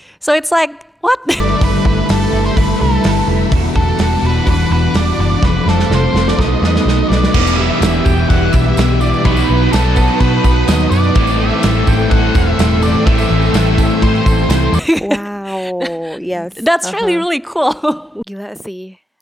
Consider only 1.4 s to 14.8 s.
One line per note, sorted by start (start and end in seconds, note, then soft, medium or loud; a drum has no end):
1.40 1.53 G1 medium
1.40 1.59 G2 medium
1.40 1.61 D3 medium
1.40 1.62 G3 medium
1.40 1.61 A3 medium
1.40 1.62 E4 medium
1.40 1.63 G4 medium
1.40 3.48 A4 medium
1.40 1.63 B4 medium
1.40 1.64 D5 loud
1.40 3.48 E5 medium
1.40 3.48 B5 medium
1.60 1.77 G1 medium
1.60 2.07 G2 medium
1.60 2.08 D3 medium
1.60 2.12 G3 medium
1.60 2.10 G3 loud
1.60 2.08 A3 medium
1.60 1.88 E4 medium
1.60 1.86 G4 medium
1.60 1.85 B4 medium
1.60 1.85 B4 loud
1.60 kick loud
1.60 open hi-hat medium
1.85 2.01 G1 medium
1.85 2.09 E4 medium
1.85 2.10 G4 medium
1.85 2.11 B4 medium
1.85 2.10 B4 loud
1.85 kick loud
2.08 2.25 G1 medium
2.08 2.55 G2 medium
2.08 2.56 D3 medium
2.08 2.57 G3 medium
2.08 2.56 A3 medium
2.08 2.35 E4 medium
2.08 2.34 G4 medium
2.08 2.45 A4 medium
2.08 2.33 B4 medium
2.08 snare loud
2.08 open hi-hat medium
2.33 2.49 G1 loud
2.33 2.57 E4 medium
2.33 2.57 G4 medium
2.33 2.58 B4 medium
2.46 2.56 C5 loud
2.56 2.72 G1 loud
2.56 3.03 G2 medium
2.56 2.82 D3 loud
2.56 3.04 G3 medium
2.56 2.80 G3 medium
2.56 3.03 A3 medium
2.56 2.81 E4 medium
2.56 2.81 G4 medium
2.56 2.81 B4 medium
2.56 2.79 B4 loud
2.56 kick medium
2.56 open hi-hat medium
2.81 2.97 C2 medium
2.81 3.03 D3 medium
2.81 3.05 G3 medium
2.81 3.05 E4 medium
2.81 3.06 G4 medium
2.81 3.25 A4 medium
2.81 3.06 B4 medium
3.04 3.20 G1 loud
3.04 3.51 G2 medium
3.04 3.51 D3 medium
3.04 3.52 G3 medium
3.04 3.51 A3 medium
3.04 3.30 E4 medium
3.04 3.29 G4 medium
3.04 3.28 B4 medium
3.04 snare loud
3.04 open hi-hat medium
3.28 3.44 F1 medium
3.28 3.52 E4 medium
3.28 3.52 G4 medium
3.28 3.51 B4 medium
3.51 3.67 E1 loud
3.51 3.98 E2 loud
3.51 3.99 B2 loud
3.51 3.99 E3 medium
3.51 4.01 E3 loud
3.51 3.78 G3 loud
3.51 3.77 D4 medium
3.51 3.76 F#4 loud
3.51 5.41 F#5 medium
3.51 6.36 D6 medium
3.51 kick loud
3.51 open hi-hat medium
3.75 3.91 E1 medium
3.75 4.00 G3 medium
3.75 4.00 D4 medium
3.75 4.01 F#4 medium
3.75 4.25 A4 medium
3.75 kick medium
3.99 4.15 E1 medium
3.99 4.45 E2 medium
3.99 4.46 B2 medium
3.99 4.45 E3 medium
3.99 4.47 E3 medium
3.99 4.24 G3 medium
3.99 4.23 D4 medium
3.99 4.22 F#4 medium
3.99 snare loud
3.99 open hi-hat medium
4.23 4.39 E1 medium
4.23 4.46 G3 medium
4.23 4.47 D4 medium
4.23 4.48 F#4 medium
4.23 4.48 B4 medium
4.46 4.63 E1 medium
4.46 4.93 E2 medium
4.46 4.72 B2 medium
4.46 4.93 E3 medium
4.46 4.70 E3 loud
4.46 4.72 G3 loud
4.46 4.70 D4 loud
4.46 4.69 F#4 medium
4.46 4.71 B4 medium
4.46 kick medium
4.46 open hi-hat soft
4.71 4.87 E1 medium
4.71 4.94 B2 medium
4.71 4.95 E3 medium
4.71 4.94 G3 medium
4.71 4.95 D4 medium
4.71 4.96 F#4 medium
4.71 4.97 B4 medium
4.94 5.11 E1 medium
4.94 5.41 E2 medium
4.94 5.42 B2 medium
4.94 5.42 E3 medium
4.94 5.20 G3 medium
4.94 5.18 D4 medium
4.94 5.18 F#4 medium
4.94 5.20 D5 medium
4.94 snare loud
4.94 open hi-hat soft
5.19 5.35 F#1 medium
5.19 5.43 G3 medium
5.19 5.42 D4 medium
5.19 5.42 F#4 medium
5.19 5.45 D5 medium
5.42 5.58 F1 medium
5.42 5.90 F2 medium
5.42 5.91 C3 medium
5.42 5.91 F3 medium
5.42 5.92 F3 medium
5.42 5.90 A3 medium
5.42 5.68 D4 loud
5.42 7.32 A4 medium
5.42 5.67 A4 medium
5.42 5.69 B4 loud
5.42 5.66 C5 medium
5.42 6.37 F5 medium
5.42 kick loud
5.42 snare medium
5.66 5.82 F1 medium
5.66 5.91 D4 medium
5.66 5.92 A4 medium
5.66 5.93 A4 medium
5.66 5.92 C5 medium
5.66 snare medium
5.79 snare medium
5.90 6.06 F1 medium
5.90 6.38 F2 medium
5.90 6.38 C3 medium
5.90 6.39 F3 medium
5.90 6.38 A3 medium
5.90 6.16 D4 medium
5.90 6.15 A4 medium
5.90 6.13 C5 medium
5.90 snare medium
5.95 6.30 C5 medium
6.14 6.30 F1 medium
6.14 6.39 D4 medium
6.14 6.38 A4 medium
6.14 6.37 C5 medium
6.14 snare medium
6.28 6.40 D5 loud
6.28 snare medium
6.38 6.54 B1 medium
6.38 6.85 B2 medium
6.38 6.87 B2 medium
6.38 6.62 F#3 medium
6.38 6.87 F#3 medium
6.38 6.65 A3 loud
6.38 6.60 B3 medium
6.38 6.64 D#4 medium
6.38 6.63 F#4 loud
6.38 6.62 B4 medium
6.38 7.33 D#5 medium
6.38 6.63 D#5 loud
6.38 7.33 B5 medium
6.38 kick medium
6.38 snare medium
6.61 6.78 E2 medium
6.61 6.86 F#3 medium
6.61 6.87 B3 medium
6.61 6.87 D#4 medium
6.61 6.87 F#4 medium
6.61 6.88 B4 medium
6.61 7.08 D#5 loud
6.61 snare medium
6.66 6.86 A3 medium
6.76 snare medium
6.85 7.02 B1 loud
6.85 7.33 B2 medium
6.85 7.33 F#3 medium
6.85 7.12 A3 medium
6.85 7.34 B3 medium
6.85 7.11 D#4 medium
6.85 7.10 F#4 medium
6.85 7.09 B4 medium
6.85 snare medium
7.09 7.26 B1 medium
7.09 7.34 D#4 medium
7.09 7.34 F#4 medium
7.09 7.33 B4 medium
7.09 7.56 D5 loud
7.09 snare medium
7.13 7.34 A3 medium
7.24 snare medium
7.34 7.69 E1 loud
7.34 7.81 E2 medium
7.34 7.59 B2 loud
7.34 7.82 E3 medium
7.34 7.57 E3 medium
7.34 7.81 G3 medium
7.34 7.59 D4 loud
7.34 7.58 E4 loud
7.34 9.24 G4 medium
7.34 7.58 B4 loud
7.34 9.24 E5 medium
7.34 9.23 D6 medium
7.34 kick loud
7.34 crash loud
7.34 tambourine soft
7.34 crash medium
7.47 tambourine medium
7.56 7.82 B2 soft
7.56 7.83 E3 medium
7.56 7.83 E4 medium
7.56 7.84 B4 medium
7.56 8.07 E5 loud
7.61 7.82 D4 medium
7.81 7.99 E1 medium
7.81 8.76 E2 medium
7.81 8.54 B2 medium
7.81 8.52 E3 medium
7.81 8.07 G3 medium
7.81 8.06 D4 medium
7.81 8.06 E4 medium
7.81 8.06 B4 medium
7.81 snare loud
7.81 tambourine medium
7.81 crash medium
7.94 tambourine soft
8.05 8.23 E1 medium
8.05 8.55 E3 medium
8.05 8.28 G3 medium
8.05 8.29 D4 medium
8.05 8.30 E4 medium
8.05 8.31 B4 loud
8.05 8.29 G5 loud
8.05 kick medium
8.05 tambourine medium
8.18 tambourine soft
8.29 8.47 E1 loud
8.29 8.77 G3 medium
8.29 8.55 D4 medium
8.29 8.54 E4 medium
8.29 8.52 B4 medium
8.29 8.54 F#5 loud
8.29 kick medium
8.29 crash medium
8.52 8.71 B1 medium
8.52 8.77 B2 medium
8.52 8.78 E3 medium
8.52 8.78 D4 medium
8.52 8.79 E4 medium
8.52 8.79 B4 medium
8.52 9.01 E5 loud
8.52 kick medium
8.52 tambourine medium
8.77 9.12 B1 loud
8.77 9.24 E2 medium
8.77 9.02 B2 medium
8.77 9.24 E3 loud
8.77 9.00 E3 medium
8.77 9.24 G3 loud
8.77 9.03 D4 loud
8.77 9.02 E4 loud
8.77 9.01 B4 loud
8.77 snare loud
8.77 tambourine medium
8.77 crash medium
8.89 tambourine soft
9.01 9.24 B2 medium
9.01 9.24 E3 medium
9.01 9.25 D4 medium
9.01 9.25 E4 medium
9.01 9.24 B4 medium
9.01 9.26 D5 loud
9.01 tambourine medium
9.14 tambourine soft
9.25 9.42 B1 loud
9.25 9.73 B2 medium
9.25 9.71 B2 loud
9.25 9.73 D#3 loud
9.25 9.51 F#3 medium
9.25 9.50 F#3 loud
9.25 9.51 B3 loud
9.25 9.48 B3 loud
9.25 9.50 D#4 loud
9.25 9.72 B4 loud
9.25 11.14 B4 medium
9.25 9.49 B4 loud
9.25 11.14 F#5 medium
9.25 11.14 D#6 medium
9.25 kick loud
9.25 tambourine soft
9.25 crash medium
9.37 tambourine medium
9.49 9.66 B1 medium
9.49 9.73 F#3 soft
9.49 9.72 F#3 medium
9.49 9.74 B3 medium
9.49 9.73 B3 medium
9.49 9.74 D#4 medium
9.49 9.74 B4 medium
9.72 10.08 B1 medium
9.72 10.66 B2 loud
9.72 9.98 F#3 medium
9.72 10.45 F#3 medium
9.72 9.97 B3 medium
9.72 10.43 B3 loud
9.72 9.96 D#4 medium
9.72 10.20 A4 medium
9.72 9.96 B4 medium
9.72 snare loud
9.72 tambourine medium
9.72 crash medium
9.84 tambourine soft
9.96 10.46 B2 medium
9.96 10.46 D#3 medium
9.96 10.20 F#3 loud
9.96 10.21 B3 medium
9.96 10.21 D#4 loud
9.96 10.22 B4 loud
9.96 kick medium
9.96 tambourine medium
10.08 tambourine soft
10.20 10.38 B2 loud
10.20 10.46 F#3 medium
10.20 10.45 B3 medium
10.20 10.45 D#4 medium
10.20 10.70 B4 loud
10.20 10.44 B4 medium
10.20 kick medium
10.20 crash medium
10.44 10.62 B1 medium
10.44 10.67 F#3 medium
10.44 10.68 F#3 medium
10.44 10.68 B3 medium
10.44 10.69 B3 medium
10.44 10.69 D#4 medium
10.44 10.70 B4 medium
10.44 kick medium
10.44 tambourine medium
10.68 10.86 D#2 medium
10.68 11.14 B2 medium
10.68 11.15 B2 loud
10.68 11.15 D#3 medium
10.68 10.93 F#3 medium
10.68 10.93 F#3 loud
10.68 10.91 B3 medium
10.68 10.93 B3 loud
10.68 10.92 D#4 loud
10.68 10.91 B4 loud
10.68 10.90 D#5 loud
10.68 snare loud
10.68 tambourine medium
10.68 crash medium
10.80 tambourine soft
10.90 11.09 F#2 medium
10.90 11.15 F#3 medium
10.90 11.16 F#3 medium
10.90 11.15 B3 medium
10.90 11.15 D#4 medium
10.90 11.15 B4 medium
10.90 11.38 D5 loud
10.90 tambourine medium
11.04 tambourine soft
11.15 11.50 A1 loud
11.15 11.63 A2 loud
11.15 11.67 A2 medium
11.15 11.42 E3 loud
11.15 11.89 E3 medium
11.15 11.43 G3 medium
11.15 11.39 A3 loud
11.15 11.42 C4 medium
11.15 11.41 E4 loud
11.15 14.79 A4 medium
11.15 11.40 A4 medium
11.15 14.79 G5 medium
11.15 14.79 C6 medium
11.15 kick loud
11.15 tambourine soft
11.15 crash medium
11.27 tambourine medium
11.39 11.64 E3 medium
11.39 11.65 A3 medium
11.39 11.64 C4 medium
11.39 11.65 E4 medium
11.39 11.66 A4 medium
11.39 11.89 E5 loud
11.43 11.63 G3 medium
11.63 11.81 A1 medium
11.63 12.58 A2 loud
11.63 12.37 E3 medium
11.63 11.89 G3 medium
11.63 12.34 A3 loud
11.63 11.89 C4 medium
11.63 11.88 E4 medium
11.63 11.88 A4 medium
11.63 snare loud
11.63 tambourine medium
11.63 crash medium
11.75 tambourine soft
11.87 12.05 A1 medium
11.87 12.37 A2 medium
11.87 12.59 E3 medium
11.87 12.12 G3 medium
11.87 12.12 C4 medium
11.87 12.13 E4 medium
11.87 12.13 A4 loud
11.87 12.10 G5 loud
11.87 kick medium
11.87 tambourine medium
11.99 tambourine soft
12.10 12.28 A1 loud
12.10 12.37 G3 medium
12.10 12.36 C4 medium
12.10 12.36 E4 medium
12.10 12.36 F#5 loud
12.10 kick medium
12.10 crash medium
12.14 12.35 A4 medium
12.35 12.53 E1 medium
12.35 12.60 E3 medium
12.35 12.60 G3 medium
12.35 12.60 A3 medium
12.35 12.60 C4 medium
12.35 12.61 E4 medium
12.35 12.61 A4 medium
12.35 12.83 E5 loud
12.35 kick loud
12.35 tambourine medium
12.59 12.94 E1 loud
12.59 13.05 A2 loud
12.59 13.06 A2 medium
12.59 13.07 E3 loud
12.59 12.84 E3 medium
12.59 12.85 G3 loud
12.59 12.81 A3 medium
12.59 12.84 C4 loud
12.59 12.84 E4 loud
12.59 12.82 A4 loud
12.59 snare loud
12.59 tambourine medium
12.59 crash medium
12.71 tambourine soft
12.82 13.07 E3 medium
12.82 13.07 G3 medium
12.82 13.08 A3 medium
12.82 13.07 C4 medium
12.82 13.08 E4 medium
12.82 13.08 A4 medium
12.82 13.06 D5 loud
12.82 tambourine medium
13.06 13.24 A1 loud
13.06 13.54 A2 medium
13.06 13.52 A2 medium
13.06 13.80 E3 loud
13.06 13.33 E3 loud
13.06 13.33 G3 medium
13.06 13.29 A3 loud
13.06 13.32 C4 medium
13.06 13.31 E4 medium
13.06 13.30 A4 loud
13.06 13.52 E5 loud
13.06 kick loud
13.06 tambourine soft
13.06 crash medium
13.18 tambourine medium
13.30 13.48 A1 medium
13.30 13.54 E3 medium
13.30 13.54 G3 medium
13.30 13.54 A3 medium
13.30 13.55 C4 medium
13.30 13.56 E4 medium
13.30 13.56 A4 medium
13.30 tambourine soft
13.42 tambourine soft
13.53 13.89 A1 medium
13.53 14.48 A2 loud
13.53 14.25 E3 loud
13.53 13.80 G3 medium
13.53 14.23 A3 medium
13.53 13.79 C4 medium
13.53 13.79 E4 medium
13.53 14.03 E5 medium
13.53 snare loud
13.53 tambourine medium
13.53 crash medium
13.57 13.78 A4 medium
13.78 14.28 A2 medium
13.78 14.27 E3 medium
13.78 14.01 G3 medium
13.78 14.02 C4 medium
13.78 14.02 E4 medium
13.78 14.03 A4 medium
13.78 kick medium
13.78 tambourine medium
13.91 tambourine soft
14.02 14.19 A2 loud
14.02 14.27 G3 medium
14.02 14.27 C4 medium
14.02 14.26 E4 medium
14.02 14.25 A4 medium
14.02 14.49 C5 loud
14.02 kick medium
14.02 tambourine soft
14.02 crash medium
14.15 tambourine soft
14.24 14.44 A1 medium
14.24 14.49 E3 medium
14.24 14.51 A3 medium
14.24 14.50 C4 medium
14.24 14.51 E4 medium
14.24 14.51 A4 medium
14.24 kick medium
14.24 tambourine medium
14.28 14.49 G3 medium
14.39 tambourine soft
14.49 14.67 C2 loud
14.49 14.79 A2 medium
14.49 14.79 E3 medium
14.49 14.74 E3 medium
14.49 14.75 G3 loud
14.49 14.71 A3 medium
14.49 14.74 C4 loud
14.49 14.73 E4 loud
14.49 14.72 A4 loud
14.49 14.75 C5 medium
14.49 snare loud
14.49 tambourine loud
14.49 crash medium
14.63 tambourine soft
14.72 14.79 E2 loud
14.72 14.79 E3 medium
14.72 14.79 A3 medium
14.72 14.79 C4 medium
14.72 14.79 E4 medium
14.72 14.79 A4 medium
14.72 14.79 D5 loud
14.72 tambourine medium
14.76 14.79 G3 medium